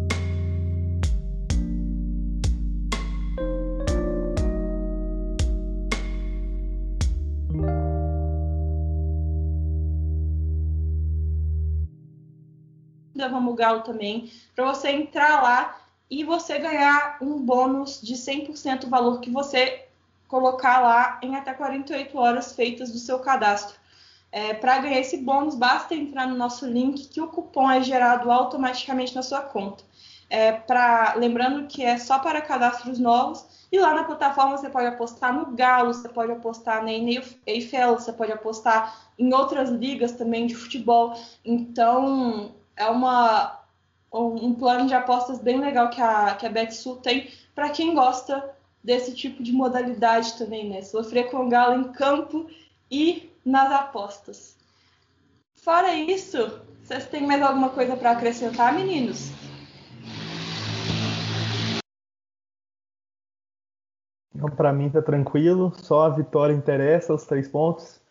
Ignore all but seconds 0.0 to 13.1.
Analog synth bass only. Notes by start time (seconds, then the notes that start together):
Already playing: F2
1.04 F#1
1.51 G1
3.41 F1
3.89 E1
4.38 F1
5.41 F#1
7.02 D2
7.60 D#2